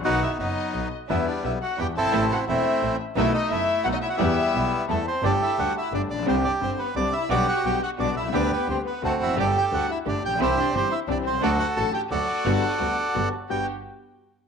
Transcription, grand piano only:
X:1
M:3/4
L:1/16
Q:1/4=174
K:Em
V:1 name="Grand piano" clef=bass
[B,,,B,,^D,F,B,F]2 z2 [F,,,F,,]2 z2 [B,,,B,,]2 z2 | [E,,D,E,G,B,E]2 z2 [B,,,B,,]2 z2 [E,,E,]2 z/2 F,,,/2 G,,,/2 ^G,,,/2 | [A,,,A,,C,E,A,E]2 z2 [E,,,E,,]2 z2 [A,,,A,,]2 z2 | [B,,,B,,^D,A,B,F]2 z2 [F,,,F,,]2 z2 [B,,,B,,]2 z2 |
[E,,E,G,B,G]2 z2 [B,,,B,,]2 z2 [E,,E,]2 z2 | [K:G] [G,,,G,,D,G,A,G]2 z2 [D,,D,G,A,G]2 z2 [G,,,G,,D,G,A,G]2 z/2 A,,,/2 _B,,,/2 =B,,,/2 | [C,,C,D,G,CG]2 z2 [G,,,G,,D,G,CG]2 z2 [C,,C,D,G,CG]2 z2 | [B,,,B,,D,G,B,F]2 z2 [B,,,B,,D,G,B,F]2 z2 [B,,,B,,D,G,B,F]2 z/2 B,,,/2 C,,/2 ^C,,/2 |
[D,,D,G,B,G]2 z2 [D,,D,G,B,G]2 z2 [D,,D,A,CF]2 z/2 E,,/2 =F,,/2 ^F,,/2 | [G,,,G,,D,G,A,G]2 z2 [D,,D,G,A,G]2 z2 [G,,,G,,D,G,A,G]2 z/2 A,,,/2 _B,,,/2 =B,,,/2 | [C,,C,E,G,CG]2 z2 [G,,,G,,E,G,CG]2 z2 [C,,C,E,G,CG]2 z/2 B,,,/2 C,,/2 ^C,,/2 | [D,,D,F,A,F]2 z2 [A,,,A,,D,F,A,F]2 z2 [D,,D,F,A,F]2 z2 |
[G,,,G,,D,G,B,F]2 z2 [D,,D,G,B,F]2 z2 [G,,,G,,D,G,B,F]2 z2 | [G,,G,B,F]2 z8 z2 |]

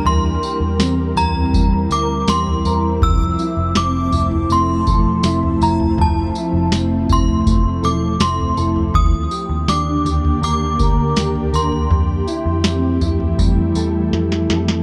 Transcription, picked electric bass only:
X:1
M:4/4
L:1/16
Q:1/4=81
K:F
V:1 name="Picked electric bass" clef=bass
E,,2 z E,, E,,2 E,,2 E,,2 D,,2 E,,2 E,,2 | F,,,2 z F,,, F,,,2 F,,,2 F,,,2 E,,,2 F,,,2 F,,,2 | F,,,2 z F,,, F,,,2 F,,,2 F,,,2 E,,,2 F,,,2 F,,,2 | _E,,2 z E,, E,,2 E,,2 E,,2 D,,2 E,,2 E,,2 |
F,,2 z F,, F,,2 F,,2 F,,2 E,,2 F,,2 F,,2 |]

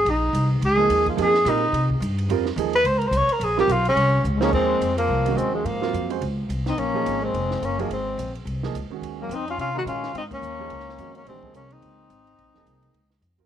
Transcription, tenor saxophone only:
X:1
M:4/4
L:1/16
Q:"Swing" 1/4=214
K:Bbdor
V:1 name="Tenor saxophone"
E6 z2 A6 F2 | A4 E6 z6 | z6 =B2 (3c2 _B2 c2 d2 B2 | A2 G2 F2 D6 z3/2 C/2 D2 |
[K:Ebdor] C6 B,6 C2 A,2 | B,6 z8 E2 | D6 C6 D2 B,2 | C6 z8 z2 |
z2 B,2 E2 F2 F2 G2 F4 | E2 D12 D2 | C4 D2 E8- E2- | E12 z4 |]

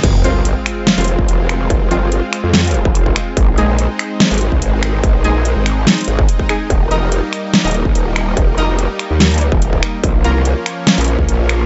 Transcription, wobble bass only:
X:1
M:4/4
L:1/16
Q:1/4=144
K:Fm
V:1 name="Wobble bass" clef=bass
F,,,2 G,,,3 z4 F,,,2 A,,, F,,,4 | F,,,2 G,,,3 z2 F,,4 F,,,3 z2 | A,,,2 B,,,3 z4 A,,,2 C,, A,,,4 | A,,,2 B,,,3 A,,,3 z2 A,,,2 z4 |
E,,,2 F,,,3 z4 E,,,2 G,,, E,,,4 | E,,,2 F,,,3 z2 E,,4 E,,,3 z2 | B,,,2 C,,3 z4 B,,,2 D,, B,,,4 |]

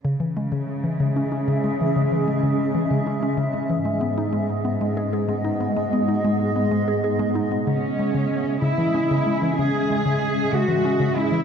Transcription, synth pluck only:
X:1
M:6/8
L:1/16
Q:3/8=63
K:C#m
V:1 name="Synth pluck" clef=bass
C, E, G, C, z E, C, C C C, G, E, | C, E, G, C, z E, C, C C C, G, E, | G, B, D G, z B, G, G G G, D B, | G, B, D G, z B, G, G G G, D B, |
C, z G, C, z2 C, E, C C, G, E, | C, z G, C, z2 C, E, C C, G, E, |]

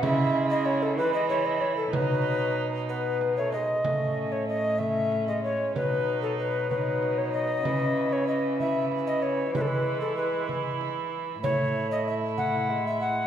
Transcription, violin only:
X:1
M:6/8
L:1/8
Q:3/8=63
K:Alyd
V:1 name="Violin"
E3 E3 | D4- D z | C3 C3 | D3 D3 |
E3 E3 | E6 | E6 |]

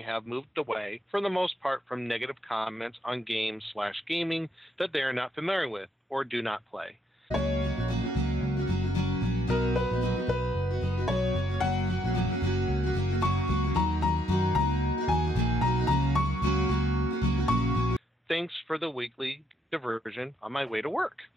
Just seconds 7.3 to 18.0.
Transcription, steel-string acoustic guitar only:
X:1
M:4/4
L:1/16
Q:"Swing 16ths" 1/4=112
K:F#
V:1 name="Steel-string acoustic guitar"
[C,F,A,CF]2 [F,A,CF] [A,CF] [C,F,A,CF] [A,CF] [F,A,CF]3 [A,CF] [F,A,CF] [A,CF] [C,F,A,CF]2 [F,A,CF]2 | [B,,F,B,DF]2 [F,B,DF] [B,DF] [B,,F,B,DF] [B,DF] [F,B,DF]3 [B,DF] [F,B,DF] [B,DF] [B,,F,B,DF]2 [F,A,CF] [F,A,CF] | [F,,C,F,A,CF]2 [F,A,CF] [F,A,CF] [F,,C,F,A,CF] [F,A,CF] [F,A,CF]3 [F,A,CF] [F,A,CF] [F,A,CF] [F,,C,F,A,CF]2 [F,A,CF] [F,A,CF] | [D,F,A,DF]2 [F,A,DF]2 [D,F,A,DF]2 [F,A,DF]3 [A,DF] [F,DF] [A,DF] [D,F,A,DF]2 [F,A,DF] [A,DF] |
[C,F,A,CF]2 [F,A,CF]2 [C,F,A,CF]2 [F,A,CF]3 [A,CF] [F,A,CF] [A,CF] [C,F,A,CF]2 [F,A,CF] [A,CF] |]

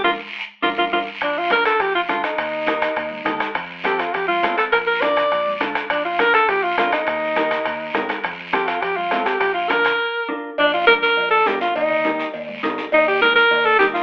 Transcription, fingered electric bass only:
X:1
M:4/4
L:1/8
Q:1/4=205
K:Bb
V:1 name="Fingered electric bass" clef=bass
B,,, z3 B,,, B,,, B,,, z | B,,,4 B,,,2 D,, z | E,,4 E,,2 E,, z | F,,4 F,,2 A,, z |
B,,,4 B,,,2 D,, z | B,,,4 B,,,2 D,, z | E,,4 E,,2 G,, z | F,,4 F,,2 A,, z |
B,,,4 z4 | B,,,4 B,,,2 D,,2 | E,,4 E,,2 G,,2 | E,,4 E,,2 E,,2 |]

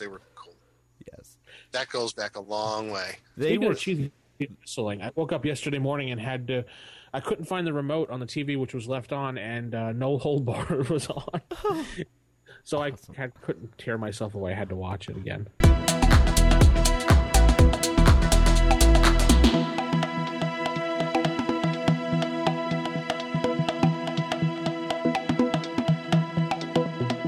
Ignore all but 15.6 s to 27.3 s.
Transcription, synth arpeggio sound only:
X:1
M:4/4
L:1/16
Q:"Swing 16ths" 1/4=123
K:C
V:1 name="Synth arpeggio sound" clef=bass
E, z E, z2 E, z E, z E, z2 E, z E, z | E, z2 E, z E, z E, z2 E, z E, z E, z | E, z2 E, z E, z E, z2 E, z E, z E, z | z E, z E, z E, z2 E, z E, z E, z2 E, |
z E, z E, z2 E, z E, z E, z2 E, z E, | z E, z2 E, z E, z E, z2 E, E, B,, B, E, |]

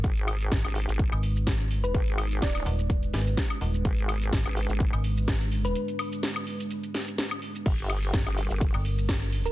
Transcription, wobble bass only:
X:1
M:4/4
L:1/16
Q:"Swing 16ths" 1/4=126
K:Ablyd
V:1 name="Wobble bass" clef=bass
A,,,4 z A,,,2 A,,,2 z6 z | A,,,4 E,,,2 z8 z2 | A,,,4 z A,,,2 A,,,2 z6 z | z16 |
G,,,4 z G,,,2 G,,,2 z6 z |]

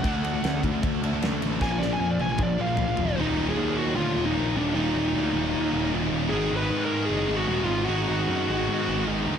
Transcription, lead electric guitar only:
X:1
M:4/4
L:1/16
Q:1/4=153
K:Bbphr
V:1 name="Lead electric guitar"
g6 z8 z2 | a a =d a a d a a d2 f6 | [K:Ebm] E3 A3 G2 F3 E3 =D2 | E12 z4 |
A3 c3 B2 A3 G3 F2 | G12 z4 |]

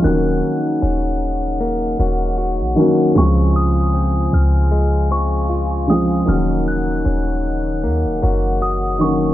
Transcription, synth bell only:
X:1
M:4/4
L:1/8
Q:"Swing 16ths" 1/4=77
K:Ebdor
V:1 name="Synth bell"
g'6 z2 | d' e'2 f'2 d'2 e' | f' g'4- g' e' d' |]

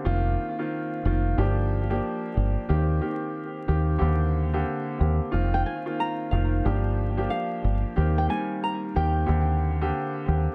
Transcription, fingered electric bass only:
X:1
M:4/4
L:1/16
Q:"Swing 16ths" 1/4=91
K:Gm
V:1 name="Fingered electric bass" clef=bass
F,,,2 z4 F,,,2 G,,,4 z2 G,,, z | E,,2 z4 E,,2 E,,4 z2 E,, z | F,,,2 z4 F,,,2 G,,,4 z2 G,,, z | E,,2 z4 E,,2 E,,4 z2 E,, z |]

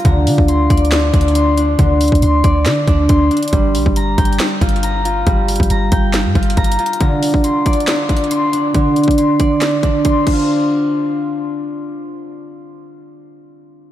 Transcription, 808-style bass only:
X:1
M:4/4
L:1/16
Q:1/4=138
K:Cmix
V:1 name="808-style bass" clef=bass
D,,2 D, D,,3 D,,4 D,,6 | D,,3 D,, D,,2 D,,2 D,2 D,,2 D,,2 z2 | G,,,2 B,,, G,,,3 G,,,2 z2 G,,,6 | G,,,3 G,,, G,,,2 G,,,3 G,, G,,,2 G,,,2 z2 |
z16 | z16 | z16 | z16 |]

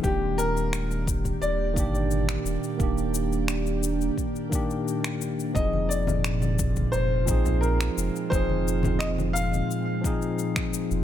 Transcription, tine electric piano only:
X:1
M:4/4
L:1/8
Q:1/4=87
K:Fdor
V:1 name="Tine electric piano"
[E,B,DG]4- [E,B,DG] [E,B,DG]3 | [E,B,DG]4- [E,B,DG] [E,B,DG]3 | [F,CEA]4- [F,CEA] [F,CEA]3 | [F,CEA]4- [F,CEA] [F,CEA]3 |]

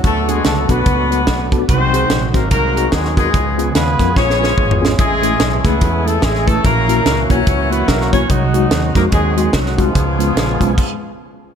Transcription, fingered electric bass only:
X:1
M:4/4
L:1/8
Q:"Swing" 1/4=145
K:G#dor
V:1 name="Fingered electric bass" clef=bass
=D,,2 C,, B,,, C,,2 B,,,2 | ^B,,,2 A,,, G,,, B,,,2 D,,2 | C,,2 D,, E,, A,,,2 G,,,2 | =A,,,2 B,,, C,, =E,,2 A,,,2 |
A,,,2 C,, B,,, C,,2 B,,,2 | ^B,,,2 D,, E,, D,,2 B,,,2 | C,,2 A,,, B,,, z4 |]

